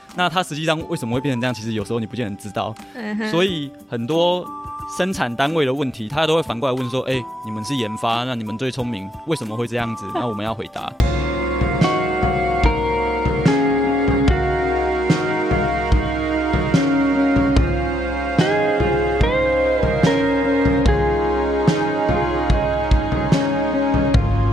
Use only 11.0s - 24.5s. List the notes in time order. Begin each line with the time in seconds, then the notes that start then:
11.00 G#2 F#3 A#3 F4 F5, kick, floor tom, crash
11.61 floor tom
11.81 D#4 F#4, snare
12.23 F5, floor tom
12.64 D#4 A#4, kick, floor tom
13.25 floor tom
13.46 C#4 G#4, snare
13.87 C#4
14.08 floor tom
14.27 G#3 D#4 F#4 A#4 F5, kick, floor tom
15.10 D#4, snare
15.51 F5, floor tom
15.92 D#4, kick, floor tom
16.53 floor tom
16.74 C#4, snare
17.15 C#4
17.36 floor tom
17.55 G#2 C#4 F4 C5, kick, floor tom
18.38 D#4 G#4, snare
18.80 F4, floor tom
19.21 D#4 C5, kick, floor tom
19.83 A#4, floor tom
20.03 C#4 A#4, snare
20.44 C#4
20.65 floor tom
20.85 G#3 C#4 D#4 F4 G#4, kick, floor tom
21.68 D#4, snare
22.09 F4, floor tom
22.50 D#4, kick, floor tom
22.91 kick
23.12 floor tom
23.32 C#4, snare
23.73 C#4
23.94 floor tom
24.14 G#1 F#3 A#3 F4, kick, floor tom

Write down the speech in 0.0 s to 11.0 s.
那它实际上为什么会变成这样？其实有时候你不见得知道。所以很多生产单位的问题，他都会反过来问说：“哎，你们是研发，那你们最聪明，为什么会这样子？”那我们要回答。